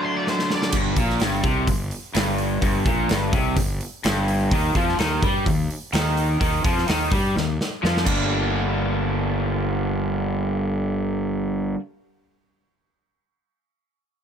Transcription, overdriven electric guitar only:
0, 0, Header, 1, 2, 480
1, 0, Start_track
1, 0, Key_signature, -2, "minor"
1, 0, Tempo, 473560
1, 744, Time_signature, 4, 2, 24, 8
1, 14429, End_track
2, 0, Start_track
2, 0, Title_t, "Overdriven electric guitar"
2, 0, Program_c, 0, 29
2, 0, Note_on_c, 0, 50, 99
2, 0, Note_on_c, 0, 54, 94
2, 0, Note_on_c, 0, 57, 96
2, 0, Note_on_c, 0, 62, 102
2, 729, Note_off_c, 0, 50, 0
2, 734, Note_off_c, 0, 54, 0
2, 738, Note_off_c, 0, 57, 0
2, 741, Note_off_c, 0, 62, 0
2, 746, Note_on_c, 0, 43, 95
2, 978, Note_off_c, 0, 43, 0
2, 986, Note_on_c, 0, 46, 103
2, 1218, Note_off_c, 0, 46, 0
2, 1223, Note_on_c, 0, 43, 101
2, 1456, Note_off_c, 0, 43, 0
2, 1459, Note_on_c, 0, 48, 107
2, 1694, Note_off_c, 0, 48, 0
2, 1700, Note_on_c, 0, 43, 83
2, 1894, Note_off_c, 0, 43, 0
2, 2173, Note_on_c, 0, 43, 101
2, 2642, Note_off_c, 0, 43, 0
2, 2654, Note_on_c, 0, 43, 92
2, 2891, Note_off_c, 0, 43, 0
2, 2895, Note_on_c, 0, 46, 102
2, 3131, Note_off_c, 0, 46, 0
2, 3131, Note_on_c, 0, 43, 87
2, 3369, Note_off_c, 0, 43, 0
2, 3375, Note_on_c, 0, 48, 93
2, 3611, Note_off_c, 0, 48, 0
2, 3618, Note_on_c, 0, 43, 81
2, 3812, Note_off_c, 0, 43, 0
2, 4098, Note_on_c, 0, 43, 102
2, 4572, Note_off_c, 0, 43, 0
2, 4578, Note_on_c, 0, 51, 91
2, 4811, Note_off_c, 0, 51, 0
2, 4826, Note_on_c, 0, 53, 105
2, 5056, Note_off_c, 0, 53, 0
2, 5060, Note_on_c, 0, 51, 105
2, 5292, Note_off_c, 0, 51, 0
2, 5301, Note_on_c, 0, 55, 99
2, 5533, Note_off_c, 0, 55, 0
2, 5544, Note_on_c, 0, 51, 77
2, 5733, Note_off_c, 0, 51, 0
2, 6019, Note_on_c, 0, 51, 108
2, 6484, Note_off_c, 0, 51, 0
2, 6496, Note_on_c, 0, 51, 109
2, 6730, Note_off_c, 0, 51, 0
2, 6743, Note_on_c, 0, 53, 89
2, 6974, Note_off_c, 0, 53, 0
2, 6978, Note_on_c, 0, 51, 93
2, 7211, Note_off_c, 0, 51, 0
2, 7214, Note_on_c, 0, 55, 91
2, 7449, Note_off_c, 0, 55, 0
2, 7460, Note_on_c, 0, 51, 83
2, 7651, Note_off_c, 0, 51, 0
2, 7936, Note_on_c, 0, 53, 94
2, 8156, Note_on_c, 0, 43, 85
2, 8166, Note_off_c, 0, 53, 0
2, 8171, Note_on_c, 0, 50, 90
2, 8183, Note_on_c, 0, 55, 73
2, 8189, Note_on_c, 0, 58, 82
2, 8198, Note_on_c, 0, 62, 88
2, 11929, Note_off_c, 0, 43, 0
2, 11943, Note_off_c, 0, 50, 0
2, 11956, Note_off_c, 0, 55, 0
2, 11962, Note_off_c, 0, 58, 0
2, 11971, Note_off_c, 0, 62, 0
2, 14429, End_track
0, 0, End_of_file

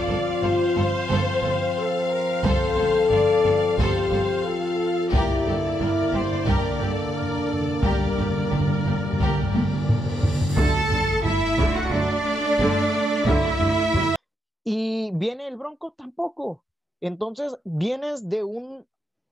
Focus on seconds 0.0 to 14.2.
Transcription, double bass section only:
0, 0, Header, 1, 2, 480
1, 0, Start_track
1, 0, Tempo, 672646
1, 1741, Time_signature, 4, 2, 24, 8
1, 5102, Tempo, 684151
1, 7502, Tempo, 674157
1, 10056, End_track
2, 0, Start_track
2, 0, Title_t, "Double bass section"
2, 0, Program_c, 0, 48
2, 57, Note_on_c, 0, 31, 49
2, 115, Note_off_c, 0, 31, 0
2, 304, Note_on_c, 0, 31, 48
2, 362, Note_off_c, 0, 31, 0
2, 545, Note_on_c, 0, 31, 47
2, 602, Note_off_c, 0, 31, 0
2, 790, Note_on_c, 0, 31, 70
2, 847, Note_off_c, 0, 31, 0
2, 1026, Note_on_c, 0, 31, 47
2, 1084, Note_off_c, 0, 31, 0
2, 1740, Note_on_c, 0, 31, 68
2, 1797, Note_off_c, 0, 31, 0
2, 1978, Note_on_c, 0, 31, 53
2, 2035, Note_off_c, 0, 31, 0
2, 2219, Note_on_c, 0, 31, 50
2, 2276, Note_off_c, 0, 31, 0
2, 2462, Note_on_c, 0, 31, 51
2, 2519, Note_off_c, 0, 31, 0
2, 2701, Note_on_c, 0, 31, 70
2, 2758, Note_off_c, 0, 31, 0
2, 2941, Note_on_c, 0, 31, 47
2, 2998, Note_off_c, 0, 31, 0
2, 3661, Note_on_c, 0, 31, 65
2, 3718, Note_off_c, 0, 31, 0
2, 3899, Note_on_c, 0, 31, 49
2, 3956, Note_off_c, 0, 31, 0
2, 4141, Note_on_c, 0, 31, 47
2, 4198, Note_off_c, 0, 31, 0
2, 4378, Note_on_c, 0, 31, 44
2, 4435, Note_off_c, 0, 31, 0
2, 4618, Note_on_c, 0, 31, 63
2, 4675, Note_off_c, 0, 31, 0
2, 4858, Note_on_c, 0, 31, 42
2, 4915, Note_off_c, 0, 31, 0
2, 5579, Note_on_c, 0, 31, 53
2, 5635, Note_off_c, 0, 31, 0
2, 5823, Note_on_c, 0, 31, 41
2, 5879, Note_off_c, 0, 31, 0
2, 6065, Note_on_c, 0, 31, 43
2, 6121, Note_off_c, 0, 31, 0
2, 6302, Note_on_c, 0, 31, 38
2, 6359, Note_off_c, 0, 31, 0
2, 6547, Note_on_c, 0, 31, 54
2, 6603, Note_off_c, 0, 31, 0
2, 6782, Note_on_c, 0, 31, 36
2, 6838, Note_off_c, 0, 31, 0
2, 7508, Note_on_c, 0, 31, 64
2, 7564, Note_off_c, 0, 31, 0
2, 7746, Note_on_c, 0, 31, 51
2, 7803, Note_off_c, 0, 31, 0
2, 7985, Note_on_c, 0, 31, 51
2, 8042, Note_off_c, 0, 31, 0
2, 8224, Note_on_c, 0, 31, 63
2, 8281, Note_off_c, 0, 31, 0
2, 8458, Note_on_c, 0, 31, 53
2, 8515, Note_off_c, 0, 31, 0
2, 8943, Note_on_c, 0, 31, 72
2, 9000, Note_off_c, 0, 31, 0
2, 9419, Note_on_c, 0, 31, 71
2, 9476, Note_off_c, 0, 31, 0
2, 9659, Note_on_c, 0, 31, 53
2, 9716, Note_off_c, 0, 31, 0
2, 9898, Note_on_c, 0, 31, 52
2, 9955, Note_off_c, 0, 31, 0
2, 10056, End_track
0, 0, End_of_file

